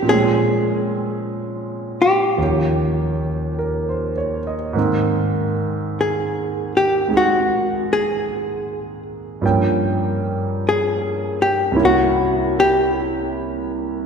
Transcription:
X:1
M:4/4
L:1/16
Q:"Swing" 1/4=51
K:Ab
V:1 name="Hollow-body jazz guitar"
A6 G6 z4 | z4 A2 G2 _G2 A4 z2 | z4 A2 G2 _G2 =G4 z2 |]
V:2 name="Grand piano"
z12 B c d e | z16 | z16 |]
V:3 name="Grand piano"
[B,,F,A,CD]8 [E,,E,F,DG]8 | [A,,E,B,CB]8 [A,CEA]8 | [G,,F,B,Dg]8 [C,,C,B,D=E]8 |]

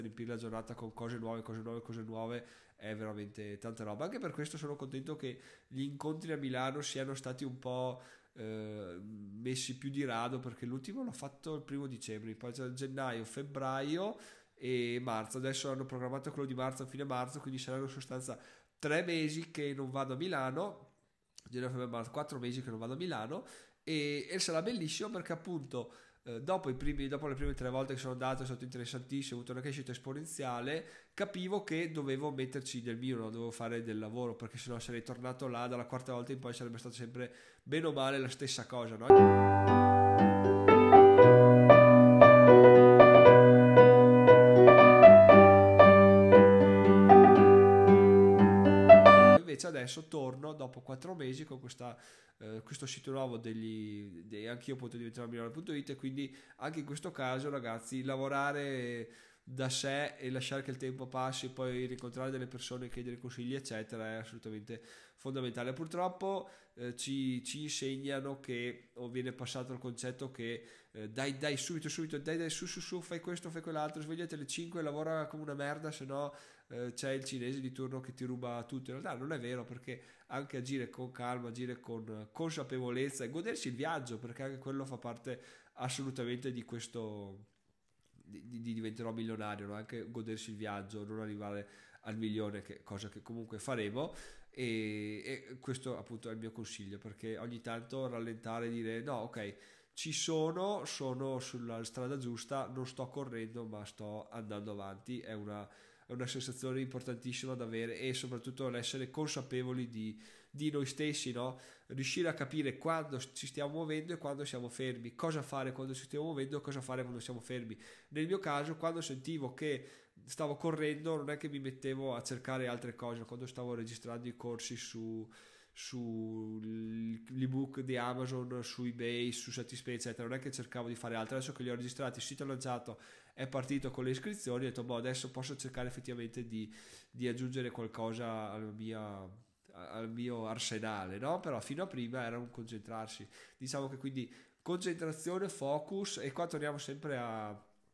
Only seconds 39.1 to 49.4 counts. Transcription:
X:1
M:4/4
L:1/16
Q:"Swing 16ths" 1/4=117
K:G
V:1 name="Upright piano"
G8- G3 z A2 G2 | B4 d4 d2 B B3 d d | B4 B4 B3 d d2 e2 | d4 d4 B6 G G- |
G8- G3 z e d3 |]
V:2 name="Steel-string acoustic guitar"
[G,,B,DGB]4 B,4 G,,2 G2 B,2 D2 | [B,,B]4 B,4 B,,2 F2 B,2 D2 | [B,,B]4 B,4 B,,2 F2 B,2 G,,2 | [G,,G]4 G,4 G,,2 D2 G,2 B,2 |
[G,,G]4 G,4 G,,2 D2 G,2 B,2 |]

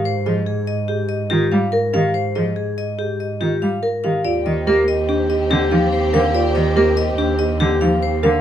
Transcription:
X:1
M:5/4
L:1/8
Q:1/4=143
K:Ab
V:1 name="Vibraphone"
c e A e G e G f B f | c e A e G e G f B f | [K:Eb] d e B e G e G f c f | d e B e G e G f c f |]
V:2 name="French horn"
z8 z2 | z8 z2 | [K:Eb] G8- G2- | G8- G z |]
V:3 name="Marimba"
z A z2 A z F z B G | z A z2 A z F z B G | [K:Eb] F z G z D G z E z B | F z G z D G z E z B |]
V:4 name="Violin section"
z8 z2 | z8 z2 | [K:Eb] [CG]8- [CG]2- | [CG]8- [CG] z |]
V:5 name="Cello" clef=bass
z F, z4 E, G, z E, | z F, z4 E, G, z E, | [K:Eb] z E, B, z3 D, F, z D, | z E, B, z3 D, F, z D, |]
V:6 name="Double bass" clef=bass
A,,8- A,,2- | A,,8- A,,2 | [K:Eb] E,,8- E,,2- | E,,8- E,,2 |]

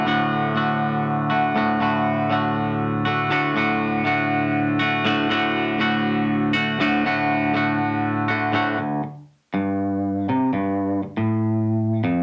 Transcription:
X:1
M:7/8
L:1/16
Q:1/4=120
K:D
V:1 name="Clean electric guitar" clef=bass
[D,,A,,D,A,F]4 [A,,D,A,F]6 [D,A,F]2 [D,,A,,D,A,F]2 | [D,,A,,D,A,F]4 [A,,D,A,F]6 [D,A,F]2 [D,,A,,D,A,F]2 | [D,,A,,D,A,F]4 [A,,D,A,F]6 [D,A,F]2 [D,,A,,D,A,F]2 | [D,,A,,D,A,F]4 [A,,D,A,F]6 [D,A,F]2 [D,,A,,D,A,F]2 |
[D,,A,,D,A,F]4 [A,,D,A,F]6 [D,A,F]2 [D,,A,,D,A,F]2 | D,,2 z4 G,,6 =C,2 | G,,4 D,, A,,6- A,, =F,,2 |]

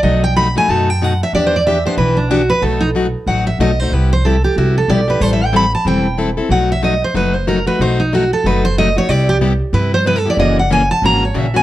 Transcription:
X:1
M:4/4
L:1/8
Q:"Swing" 1/4=186
K:Bphr
V:1 name="Steel-string acoustic guitar"
^d g b ^g a =g f e | (3d c d e c B D F B | A ^D z2 f e ^d c | B c A G F A d B |
(3c e g b a g2 z2 | f e ^d c B c ^A B | c ^D F A B c ^d ^c | d G z2 B c (3B A d |
^d f ^g a ^a ^c e g |]
V:2 name="Steel-string acoustic guitar"
[B,,F,A,^DF] z [B,,F,A,DF] [A,DF] [B,,F,A,DF] z [B,,F,A,DF] z | [E,B,DG] z [E,B,DG] [B,DG] [E,B,DG] z [E,B,DG] z | [B,,F,A,^DF] z [B,,F,A,DF] z [B,,F,A,DF] z [B,,F,A,DF] [A,DF] | [C,G,B,EG] z [C,G,B,EG] z [C,G,B,EG] z [C,G,B,EG] [B,EG] |
[E,G,CEA] z [E,G,CEA] z [E,G,CEA] z [E,G,CEA] [CEA] | [B,,F,A,^DF] z [B,,F,A,DF] z [B,,F,A,DF] z [B,,F,A,DF] [A,DF] | [B,,F,A,^DF] z [B,,F,A,DF] z [B,,F,A,DF] z [B,,F,A,DF] [A,DF] | [C,G,B,EG] z [C,G,B,EG] z [C,G,B,EG] z [C,G,B,EG] [B,EG] |
[^C,E,^A,^CF] z [C,E,A,CF] z [C,E,A,CF] z [C,E,A,CF] [A,CF] |]
V:3 name="Upright bass" clef=bass
B,,,4 F,,4 | E,,4 B,,,4 | B,,,4 A,,,2 B,,,2 | C,,4 C,,2 B,,,2 |
A,,,4 E,,,4 | B,,,4 F,,,4 | B,,,4 F,,,4 | C,,4 G,,4 |
F,,,4 ^G,,,2 ^A,,,2 |]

